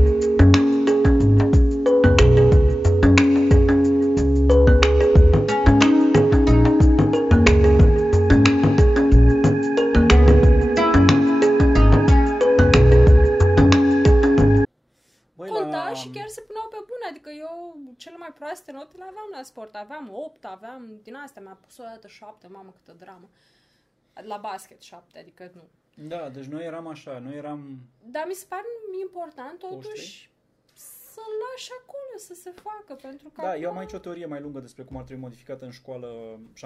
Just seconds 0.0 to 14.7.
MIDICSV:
0, 0, Header, 1, 7, 480
1, 0, Start_track
1, 0, Tempo, 659341
1, 1835, Time_signature, 4, 2, 24, 8
1, 10667, End_track
2, 0, Start_track
2, 0, Title_t, "Synth texture"
2, 0, Program_c, 0, 99
2, 3757, Note_on_c, 0, 80, 78
2, 10667, Note_off_c, 0, 80, 0
2, 10667, End_track
3, 0, Start_track
3, 0, Title_t, "Oud"
3, 0, Program_c, 1, 24
3, 3992, Note_on_c, 1, 61, 94
3, 4223, Note_off_c, 1, 61, 0
3, 4226, Note_on_c, 1, 63, 107
3, 4701, Note_off_c, 1, 63, 0
3, 4709, Note_on_c, 1, 63, 89
3, 5403, Note_off_c, 1, 63, 0
3, 7357, Note_on_c, 1, 59, 90
3, 7840, Note_on_c, 1, 64, 102
3, 7850, Note_off_c, 1, 59, 0
3, 8553, Note_off_c, 1, 64, 0
3, 8556, Note_on_c, 1, 63, 97
3, 8792, Note_off_c, 1, 63, 0
3, 8795, Note_on_c, 1, 61, 80
3, 9246, Note_off_c, 1, 61, 0
3, 10667, End_track
4, 0, Start_track
4, 0, Title_t, "Kalimba"
4, 0, Program_c, 2, 108
4, 286, Note_on_c, 2, 61, 102
4, 348, Note_off_c, 2, 61, 0
4, 395, Note_on_c, 2, 61, 82
4, 624, Note_off_c, 2, 61, 0
4, 636, Note_on_c, 2, 68, 96
4, 752, Note_off_c, 2, 68, 0
4, 765, Note_on_c, 2, 61, 94
4, 1232, Note_off_c, 2, 61, 0
4, 1354, Note_on_c, 2, 71, 77
4, 1478, Note_off_c, 2, 71, 0
4, 1484, Note_on_c, 2, 59, 98
4, 1589, Note_off_c, 2, 59, 0
4, 1595, Note_on_c, 2, 68, 101
4, 1712, Note_off_c, 2, 68, 0
4, 1726, Note_on_c, 2, 68, 93
4, 1830, Note_off_c, 2, 68, 0
4, 2205, Note_on_c, 2, 61, 94
4, 2268, Note_off_c, 2, 61, 0
4, 2314, Note_on_c, 2, 61, 82
4, 2544, Note_off_c, 2, 61, 0
4, 2555, Note_on_c, 2, 68, 93
4, 2672, Note_off_c, 2, 68, 0
4, 2684, Note_on_c, 2, 61, 93
4, 3152, Note_off_c, 2, 61, 0
4, 3273, Note_on_c, 2, 71, 73
4, 3398, Note_off_c, 2, 71, 0
4, 3402, Note_on_c, 2, 59, 93
4, 3508, Note_off_c, 2, 59, 0
4, 3512, Note_on_c, 2, 68, 94
4, 3630, Note_off_c, 2, 68, 0
4, 3644, Note_on_c, 2, 68, 93
4, 3749, Note_off_c, 2, 68, 0
4, 4122, Note_on_c, 2, 61, 95
4, 4187, Note_off_c, 2, 61, 0
4, 4233, Note_on_c, 2, 61, 82
4, 4463, Note_off_c, 2, 61, 0
4, 4474, Note_on_c, 2, 68, 95
4, 4591, Note_off_c, 2, 68, 0
4, 4604, Note_on_c, 2, 61, 93
4, 5072, Note_off_c, 2, 61, 0
4, 5193, Note_on_c, 2, 70, 75
4, 5318, Note_off_c, 2, 70, 0
4, 5322, Note_on_c, 2, 58, 92
4, 5429, Note_off_c, 2, 58, 0
4, 5434, Note_on_c, 2, 68, 98
4, 5551, Note_off_c, 2, 68, 0
4, 5563, Note_on_c, 2, 68, 87
4, 5669, Note_off_c, 2, 68, 0
4, 6043, Note_on_c, 2, 61, 102
4, 6107, Note_off_c, 2, 61, 0
4, 6154, Note_on_c, 2, 61, 80
4, 6384, Note_off_c, 2, 61, 0
4, 6393, Note_on_c, 2, 68, 96
4, 6511, Note_off_c, 2, 68, 0
4, 6525, Note_on_c, 2, 61, 98
4, 6992, Note_off_c, 2, 61, 0
4, 7116, Note_on_c, 2, 70, 78
4, 7239, Note_off_c, 2, 70, 0
4, 7241, Note_on_c, 2, 58, 92
4, 7348, Note_off_c, 2, 58, 0
4, 7353, Note_on_c, 2, 68, 102
4, 7471, Note_off_c, 2, 68, 0
4, 7483, Note_on_c, 2, 68, 95
4, 7589, Note_off_c, 2, 68, 0
4, 7964, Note_on_c, 2, 61, 94
4, 8028, Note_off_c, 2, 61, 0
4, 8073, Note_on_c, 2, 61, 78
4, 8303, Note_off_c, 2, 61, 0
4, 8314, Note_on_c, 2, 68, 100
4, 8432, Note_off_c, 2, 68, 0
4, 8445, Note_on_c, 2, 61, 92
4, 8912, Note_off_c, 2, 61, 0
4, 9034, Note_on_c, 2, 71, 77
4, 9158, Note_off_c, 2, 71, 0
4, 9164, Note_on_c, 2, 59, 95
4, 9269, Note_off_c, 2, 59, 0
4, 9274, Note_on_c, 2, 68, 99
4, 9391, Note_off_c, 2, 68, 0
4, 9405, Note_on_c, 2, 68, 94
4, 9510, Note_off_c, 2, 68, 0
4, 9884, Note_on_c, 2, 61, 100
4, 9947, Note_off_c, 2, 61, 0
4, 9992, Note_on_c, 2, 61, 83
4, 10222, Note_off_c, 2, 61, 0
4, 10230, Note_on_c, 2, 68, 103
4, 10350, Note_off_c, 2, 68, 0
4, 10361, Note_on_c, 2, 61, 93
4, 10667, Note_off_c, 2, 61, 0
4, 10667, End_track
5, 0, Start_track
5, 0, Title_t, "Upright bass"
5, 0, Program_c, 3, 32
5, 287, Note_on_c, 3, 42, 87
5, 379, Note_off_c, 3, 42, 0
5, 875, Note_on_c, 3, 32, 83
5, 984, Note_off_c, 3, 32, 0
5, 1484, Note_on_c, 3, 37, 77
5, 1577, Note_off_c, 3, 37, 0
5, 1594, Note_on_c, 3, 35, 81
5, 1799, Note_off_c, 3, 35, 0
5, 1835, Note_on_c, 3, 37, 88
5, 1944, Note_off_c, 3, 37, 0
5, 2203, Note_on_c, 3, 42, 80
5, 2297, Note_off_c, 3, 42, 0
5, 3035, Note_on_c, 3, 37, 71
5, 3611, Note_off_c, 3, 37, 0
5, 3752, Note_on_c, 3, 39, 82
5, 3863, Note_off_c, 3, 39, 0
5, 4124, Note_on_c, 3, 44, 84
5, 4217, Note_off_c, 3, 44, 0
5, 4714, Note_on_c, 3, 34, 77
5, 4823, Note_off_c, 3, 34, 0
5, 5323, Note_on_c, 3, 39, 84
5, 5416, Note_off_c, 3, 39, 0
5, 5433, Note_on_c, 3, 37, 80
5, 5638, Note_off_c, 3, 37, 0
5, 5673, Note_on_c, 3, 39, 92
5, 5783, Note_off_c, 3, 39, 0
5, 6044, Note_on_c, 3, 44, 83
5, 6137, Note_off_c, 3, 44, 0
5, 6636, Note_on_c, 3, 34, 82
5, 6745, Note_off_c, 3, 34, 0
5, 7245, Note_on_c, 3, 39, 83
5, 7338, Note_off_c, 3, 39, 0
5, 7355, Note_on_c, 3, 37, 83
5, 7560, Note_off_c, 3, 37, 0
5, 7595, Note_on_c, 3, 37, 89
5, 7704, Note_off_c, 3, 37, 0
5, 7965, Note_on_c, 3, 42, 86
5, 8058, Note_off_c, 3, 42, 0
5, 8555, Note_on_c, 3, 32, 81
5, 8664, Note_off_c, 3, 32, 0
5, 9166, Note_on_c, 3, 37, 75
5, 9258, Note_off_c, 3, 37, 0
5, 9276, Note_on_c, 3, 35, 82
5, 9480, Note_off_c, 3, 35, 0
5, 9516, Note_on_c, 3, 37, 88
5, 9624, Note_off_c, 3, 37, 0
5, 9888, Note_on_c, 3, 42, 85
5, 9979, Note_off_c, 3, 42, 0
5, 10479, Note_on_c, 3, 32, 78
5, 10586, Note_off_c, 3, 32, 0
5, 10667, End_track
6, 0, Start_track
6, 0, Title_t, "Darbuka"
6, 286, Note_on_c, 9, 63, 72
6, 291, Note_on_c, 9, 62, 64
6, 358, Note_off_c, 9, 63, 0
6, 364, Note_off_c, 9, 62, 0
6, 762, Note_on_c, 9, 63, 59
6, 768, Note_on_c, 9, 62, 60
6, 835, Note_off_c, 9, 63, 0
6, 841, Note_off_c, 9, 62, 0
6, 1018, Note_on_c, 9, 63, 71
6, 1091, Note_off_c, 9, 63, 0
6, 1120, Note_on_c, 9, 62, 48
6, 1193, Note_off_c, 9, 62, 0
6, 1489, Note_on_c, 9, 64, 79
6, 1562, Note_off_c, 9, 64, 0
6, 1596, Note_on_c, 9, 62, 55
6, 1599, Note_on_c, 9, 64, 81
6, 1669, Note_off_c, 9, 62, 0
6, 1672, Note_off_c, 9, 64, 0
6, 2073, Note_on_c, 9, 63, 55
6, 2075, Note_on_c, 9, 64, 85
6, 2145, Note_off_c, 9, 63, 0
6, 2147, Note_off_c, 9, 64, 0
6, 2204, Note_on_c, 9, 63, 74
6, 2206, Note_on_c, 9, 62, 67
6, 2277, Note_off_c, 9, 63, 0
6, 2279, Note_off_c, 9, 62, 0
6, 2443, Note_on_c, 9, 63, 54
6, 2446, Note_on_c, 9, 62, 36
6, 2516, Note_off_c, 9, 63, 0
6, 2518, Note_off_c, 9, 62, 0
6, 2560, Note_on_c, 9, 64, 77
6, 2633, Note_off_c, 9, 64, 0
6, 2684, Note_on_c, 9, 63, 59
6, 2686, Note_on_c, 9, 62, 57
6, 2757, Note_off_c, 9, 63, 0
6, 2759, Note_off_c, 9, 62, 0
6, 3037, Note_on_c, 9, 62, 50
6, 3110, Note_off_c, 9, 62, 0
6, 3405, Note_on_c, 9, 62, 53
6, 3478, Note_off_c, 9, 62, 0
6, 4125, Note_on_c, 9, 63, 79
6, 4131, Note_on_c, 9, 62, 67
6, 4198, Note_off_c, 9, 63, 0
6, 4203, Note_off_c, 9, 62, 0
6, 4606, Note_on_c, 9, 62, 67
6, 4607, Note_on_c, 9, 63, 60
6, 4679, Note_off_c, 9, 62, 0
6, 4680, Note_off_c, 9, 63, 0
6, 4843, Note_on_c, 9, 63, 81
6, 4916, Note_off_c, 9, 63, 0
6, 4955, Note_on_c, 9, 62, 52
6, 5028, Note_off_c, 9, 62, 0
6, 5320, Note_on_c, 9, 64, 87
6, 5393, Note_off_c, 9, 64, 0
6, 5433, Note_on_c, 9, 62, 55
6, 5437, Note_on_c, 9, 64, 91
6, 5506, Note_off_c, 9, 62, 0
6, 5510, Note_off_c, 9, 64, 0
6, 5917, Note_on_c, 9, 63, 54
6, 5917, Note_on_c, 9, 64, 80
6, 5989, Note_off_c, 9, 63, 0
6, 5989, Note_off_c, 9, 64, 0
6, 6042, Note_on_c, 9, 62, 54
6, 6044, Note_on_c, 9, 63, 78
6, 6115, Note_off_c, 9, 62, 0
6, 6117, Note_off_c, 9, 63, 0
6, 6530, Note_on_c, 9, 62, 61
6, 6534, Note_on_c, 9, 63, 62
6, 6603, Note_off_c, 9, 62, 0
6, 6607, Note_off_c, 9, 63, 0
6, 6871, Note_on_c, 9, 62, 52
6, 6944, Note_off_c, 9, 62, 0
6, 7247, Note_on_c, 9, 62, 50
6, 7320, Note_off_c, 9, 62, 0
6, 7964, Note_on_c, 9, 63, 75
6, 7966, Note_on_c, 9, 62, 65
6, 8037, Note_off_c, 9, 63, 0
6, 8039, Note_off_c, 9, 62, 0
6, 8446, Note_on_c, 9, 62, 52
6, 8447, Note_on_c, 9, 63, 60
6, 8518, Note_off_c, 9, 62, 0
6, 8519, Note_off_c, 9, 63, 0
6, 8690, Note_on_c, 9, 63, 73
6, 8763, Note_off_c, 9, 63, 0
6, 8797, Note_on_c, 9, 62, 48
6, 8870, Note_off_c, 9, 62, 0
6, 9161, Note_on_c, 9, 64, 82
6, 9233, Note_off_c, 9, 64, 0
6, 9274, Note_on_c, 9, 62, 51
6, 9278, Note_on_c, 9, 64, 89
6, 9347, Note_off_c, 9, 62, 0
6, 9350, Note_off_c, 9, 64, 0
6, 9758, Note_on_c, 9, 63, 59
6, 9758, Note_on_c, 9, 64, 97
6, 9830, Note_off_c, 9, 63, 0
6, 9831, Note_off_c, 9, 64, 0
6, 9889, Note_on_c, 9, 62, 58
6, 9891, Note_on_c, 9, 63, 70
6, 9962, Note_off_c, 9, 62, 0
6, 9964, Note_off_c, 9, 63, 0
6, 10363, Note_on_c, 9, 62, 60
6, 10364, Note_on_c, 9, 63, 62
6, 10436, Note_off_c, 9, 62, 0
6, 10436, Note_off_c, 9, 63, 0
6, 10667, End_track
7, 0, Start_track
7, 0, Title_t, "Drums"
7, 48, Note_on_c, 9, 69, 20
7, 121, Note_off_c, 9, 69, 0
7, 158, Note_on_c, 9, 69, 68
7, 230, Note_off_c, 9, 69, 0
7, 287, Note_on_c, 9, 69, 28
7, 360, Note_off_c, 9, 69, 0
7, 394, Note_on_c, 9, 26, 72
7, 397, Note_on_c, 9, 69, 38
7, 466, Note_off_c, 9, 26, 0
7, 470, Note_off_c, 9, 69, 0
7, 526, Note_on_c, 9, 69, 21
7, 599, Note_off_c, 9, 69, 0
7, 636, Note_on_c, 9, 69, 66
7, 709, Note_off_c, 9, 69, 0
7, 764, Note_on_c, 9, 36, 58
7, 768, Note_on_c, 9, 69, 30
7, 837, Note_off_c, 9, 36, 0
7, 841, Note_off_c, 9, 69, 0
7, 877, Note_on_c, 9, 69, 40
7, 950, Note_off_c, 9, 69, 0
7, 1007, Note_on_c, 9, 69, 19
7, 1080, Note_off_c, 9, 69, 0
7, 1115, Note_on_c, 9, 36, 90
7, 1117, Note_on_c, 9, 69, 67
7, 1188, Note_off_c, 9, 36, 0
7, 1190, Note_off_c, 9, 69, 0
7, 1245, Note_on_c, 9, 69, 30
7, 1318, Note_off_c, 9, 69, 0
7, 1356, Note_on_c, 9, 69, 39
7, 1429, Note_off_c, 9, 69, 0
7, 1487, Note_on_c, 9, 69, 19
7, 1560, Note_off_c, 9, 69, 0
7, 1591, Note_on_c, 9, 26, 73
7, 1595, Note_on_c, 9, 69, 71
7, 1664, Note_off_c, 9, 26, 0
7, 1668, Note_off_c, 9, 69, 0
7, 1724, Note_on_c, 9, 69, 30
7, 1796, Note_off_c, 9, 69, 0
7, 1834, Note_on_c, 9, 36, 98
7, 1835, Note_on_c, 9, 69, 38
7, 1907, Note_off_c, 9, 36, 0
7, 1908, Note_off_c, 9, 69, 0
7, 1965, Note_on_c, 9, 69, 20
7, 2037, Note_off_c, 9, 69, 0
7, 2072, Note_on_c, 9, 69, 70
7, 2145, Note_off_c, 9, 69, 0
7, 2205, Note_on_c, 9, 69, 30
7, 2278, Note_off_c, 9, 69, 0
7, 2312, Note_on_c, 9, 26, 78
7, 2316, Note_on_c, 9, 69, 40
7, 2385, Note_off_c, 9, 26, 0
7, 2389, Note_off_c, 9, 69, 0
7, 2448, Note_on_c, 9, 69, 20
7, 2521, Note_off_c, 9, 69, 0
7, 2554, Note_on_c, 9, 36, 97
7, 2555, Note_on_c, 9, 69, 74
7, 2627, Note_off_c, 9, 36, 0
7, 2628, Note_off_c, 9, 69, 0
7, 2688, Note_on_c, 9, 69, 28
7, 2761, Note_off_c, 9, 69, 0
7, 2799, Note_on_c, 9, 69, 42
7, 2872, Note_off_c, 9, 69, 0
7, 2928, Note_on_c, 9, 69, 19
7, 3001, Note_off_c, 9, 69, 0
7, 3039, Note_on_c, 9, 69, 74
7, 3111, Note_off_c, 9, 69, 0
7, 3171, Note_on_c, 9, 69, 31
7, 3243, Note_off_c, 9, 69, 0
7, 3280, Note_on_c, 9, 69, 42
7, 3353, Note_off_c, 9, 69, 0
7, 3403, Note_on_c, 9, 36, 59
7, 3410, Note_on_c, 9, 69, 20
7, 3475, Note_off_c, 9, 36, 0
7, 3483, Note_off_c, 9, 69, 0
7, 3515, Note_on_c, 9, 26, 75
7, 3519, Note_on_c, 9, 69, 66
7, 3588, Note_off_c, 9, 26, 0
7, 3592, Note_off_c, 9, 69, 0
7, 3650, Note_on_c, 9, 69, 31
7, 3723, Note_off_c, 9, 69, 0
7, 3752, Note_on_c, 9, 36, 112
7, 3759, Note_on_c, 9, 69, 38
7, 3825, Note_off_c, 9, 36, 0
7, 3832, Note_off_c, 9, 69, 0
7, 3884, Note_on_c, 9, 64, 77
7, 3888, Note_on_c, 9, 69, 22
7, 3957, Note_off_c, 9, 64, 0
7, 3961, Note_off_c, 9, 69, 0
7, 3999, Note_on_c, 9, 69, 73
7, 4071, Note_off_c, 9, 69, 0
7, 4130, Note_on_c, 9, 69, 30
7, 4203, Note_off_c, 9, 69, 0
7, 4237, Note_on_c, 9, 26, 77
7, 4241, Note_on_c, 9, 69, 41
7, 4310, Note_off_c, 9, 26, 0
7, 4314, Note_off_c, 9, 69, 0
7, 4371, Note_on_c, 9, 69, 22
7, 4443, Note_off_c, 9, 69, 0
7, 4476, Note_on_c, 9, 64, 80
7, 4479, Note_on_c, 9, 69, 73
7, 4549, Note_off_c, 9, 64, 0
7, 4552, Note_off_c, 9, 69, 0
7, 4601, Note_on_c, 9, 36, 55
7, 4610, Note_on_c, 9, 69, 30
7, 4674, Note_off_c, 9, 36, 0
7, 4683, Note_off_c, 9, 69, 0
7, 4721, Note_on_c, 9, 69, 42
7, 4793, Note_off_c, 9, 69, 0
7, 4851, Note_on_c, 9, 69, 20
7, 4924, Note_off_c, 9, 69, 0
7, 4952, Note_on_c, 9, 36, 95
7, 4960, Note_on_c, 9, 69, 75
7, 5025, Note_off_c, 9, 36, 0
7, 5033, Note_off_c, 9, 69, 0
7, 5087, Note_on_c, 9, 64, 82
7, 5090, Note_on_c, 9, 69, 32
7, 5159, Note_off_c, 9, 64, 0
7, 5163, Note_off_c, 9, 69, 0
7, 5201, Note_on_c, 9, 69, 42
7, 5274, Note_off_c, 9, 69, 0
7, 5332, Note_on_c, 9, 69, 22
7, 5405, Note_off_c, 9, 69, 0
7, 5437, Note_on_c, 9, 26, 76
7, 5440, Note_on_c, 9, 69, 72
7, 5510, Note_off_c, 9, 26, 0
7, 5513, Note_off_c, 9, 69, 0
7, 5572, Note_on_c, 9, 69, 32
7, 5645, Note_off_c, 9, 69, 0
7, 5673, Note_on_c, 9, 36, 112
7, 5677, Note_on_c, 9, 64, 69
7, 5680, Note_on_c, 9, 69, 41
7, 5746, Note_off_c, 9, 36, 0
7, 5749, Note_off_c, 9, 64, 0
7, 5753, Note_off_c, 9, 69, 0
7, 5811, Note_on_c, 9, 69, 21
7, 5884, Note_off_c, 9, 69, 0
7, 5919, Note_on_c, 9, 69, 76
7, 5992, Note_off_c, 9, 69, 0
7, 6050, Note_on_c, 9, 69, 34
7, 6123, Note_off_c, 9, 69, 0
7, 6156, Note_on_c, 9, 26, 80
7, 6160, Note_on_c, 9, 69, 43
7, 6229, Note_off_c, 9, 26, 0
7, 6233, Note_off_c, 9, 69, 0
7, 6286, Note_on_c, 9, 64, 79
7, 6290, Note_on_c, 9, 69, 22
7, 6359, Note_off_c, 9, 64, 0
7, 6363, Note_off_c, 9, 69, 0
7, 6394, Note_on_c, 9, 36, 105
7, 6399, Note_on_c, 9, 69, 79
7, 6466, Note_off_c, 9, 36, 0
7, 6472, Note_off_c, 9, 69, 0
7, 6529, Note_on_c, 9, 69, 31
7, 6602, Note_off_c, 9, 69, 0
7, 6638, Note_on_c, 9, 69, 44
7, 6711, Note_off_c, 9, 69, 0
7, 6766, Note_on_c, 9, 69, 22
7, 6839, Note_off_c, 9, 69, 0
7, 6873, Note_on_c, 9, 64, 71
7, 6877, Note_on_c, 9, 69, 75
7, 6946, Note_off_c, 9, 64, 0
7, 6950, Note_off_c, 9, 69, 0
7, 7010, Note_on_c, 9, 69, 36
7, 7082, Note_off_c, 9, 69, 0
7, 7116, Note_on_c, 9, 69, 41
7, 7189, Note_off_c, 9, 69, 0
7, 7246, Note_on_c, 9, 69, 21
7, 7319, Note_off_c, 9, 69, 0
7, 7351, Note_on_c, 9, 26, 74
7, 7355, Note_on_c, 9, 69, 77
7, 7424, Note_off_c, 9, 26, 0
7, 7428, Note_off_c, 9, 69, 0
7, 7483, Note_on_c, 9, 64, 73
7, 7486, Note_on_c, 9, 69, 35
7, 7555, Note_off_c, 9, 64, 0
7, 7559, Note_off_c, 9, 69, 0
7, 7594, Note_on_c, 9, 36, 113
7, 7596, Note_on_c, 9, 69, 41
7, 7667, Note_off_c, 9, 36, 0
7, 7669, Note_off_c, 9, 69, 0
7, 7727, Note_on_c, 9, 69, 22
7, 7800, Note_off_c, 9, 69, 0
7, 7834, Note_on_c, 9, 69, 78
7, 7907, Note_off_c, 9, 69, 0
7, 7965, Note_on_c, 9, 69, 34
7, 8038, Note_off_c, 9, 69, 0
7, 8073, Note_on_c, 9, 26, 78
7, 8073, Note_on_c, 9, 64, 72
7, 8076, Note_on_c, 9, 69, 44
7, 8145, Note_off_c, 9, 26, 0
7, 8145, Note_off_c, 9, 64, 0
7, 8149, Note_off_c, 9, 69, 0
7, 8205, Note_on_c, 9, 69, 22
7, 8278, Note_off_c, 9, 69, 0
7, 8315, Note_on_c, 9, 69, 83
7, 8388, Note_off_c, 9, 69, 0
7, 8444, Note_on_c, 9, 36, 67
7, 8446, Note_on_c, 9, 69, 33
7, 8516, Note_off_c, 9, 36, 0
7, 8519, Note_off_c, 9, 69, 0
7, 8556, Note_on_c, 9, 69, 42
7, 8629, Note_off_c, 9, 69, 0
7, 8681, Note_on_c, 9, 64, 76
7, 8684, Note_on_c, 9, 69, 22
7, 8753, Note_off_c, 9, 64, 0
7, 8757, Note_off_c, 9, 69, 0
7, 8793, Note_on_c, 9, 36, 100
7, 8795, Note_on_c, 9, 69, 76
7, 8866, Note_off_c, 9, 36, 0
7, 8868, Note_off_c, 9, 69, 0
7, 8928, Note_on_c, 9, 69, 34
7, 9001, Note_off_c, 9, 69, 0
7, 9035, Note_on_c, 9, 69, 44
7, 9108, Note_off_c, 9, 69, 0
7, 9166, Note_on_c, 9, 69, 21
7, 9238, Note_off_c, 9, 69, 0
7, 9272, Note_on_c, 9, 26, 76
7, 9272, Note_on_c, 9, 64, 70
7, 9276, Note_on_c, 9, 69, 77
7, 9345, Note_off_c, 9, 26, 0
7, 9345, Note_off_c, 9, 64, 0
7, 9348, Note_off_c, 9, 69, 0
7, 9407, Note_on_c, 9, 69, 34
7, 9480, Note_off_c, 9, 69, 0
7, 9514, Note_on_c, 9, 36, 115
7, 9518, Note_on_c, 9, 69, 41
7, 9587, Note_off_c, 9, 36, 0
7, 9591, Note_off_c, 9, 69, 0
7, 9648, Note_on_c, 9, 69, 23
7, 9720, Note_off_c, 9, 69, 0
7, 9756, Note_on_c, 9, 69, 77
7, 9829, Note_off_c, 9, 69, 0
7, 9882, Note_on_c, 9, 64, 68
7, 9885, Note_on_c, 9, 69, 32
7, 9954, Note_off_c, 9, 64, 0
7, 9958, Note_off_c, 9, 69, 0
7, 9990, Note_on_c, 9, 26, 73
7, 9994, Note_on_c, 9, 69, 42
7, 10063, Note_off_c, 9, 26, 0
7, 10067, Note_off_c, 9, 69, 0
7, 10124, Note_on_c, 9, 69, 22
7, 10197, Note_off_c, 9, 69, 0
7, 10233, Note_on_c, 9, 69, 77
7, 10234, Note_on_c, 9, 36, 106
7, 10306, Note_off_c, 9, 69, 0
7, 10307, Note_off_c, 9, 36, 0
7, 10361, Note_on_c, 9, 69, 33
7, 10434, Note_off_c, 9, 69, 0
7, 10467, Note_on_c, 9, 64, 72
7, 10471, Note_on_c, 9, 69, 43
7, 10540, Note_off_c, 9, 64, 0
7, 10544, Note_off_c, 9, 69, 0
7, 10601, Note_on_c, 9, 69, 20
7, 10667, Note_off_c, 9, 69, 0
7, 10667, End_track
0, 0, End_of_file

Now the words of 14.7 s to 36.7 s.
Băi, Conta și chiar se puneau pe bune. Adică eu cele mai proaste note le aveam la sport. Aveam 8, aveam din astea. Mi-a pus o dată 7, mamă câtă dramă. La basket 7, adică nu. Da, deci noi eram așa, noi eram... Dar mi se pare important totuși Poștri? să lași acolo să se facă. Pentru că Da, acum... eu am aici o teorie mai lungă despre cum ar trebui modificată în școală și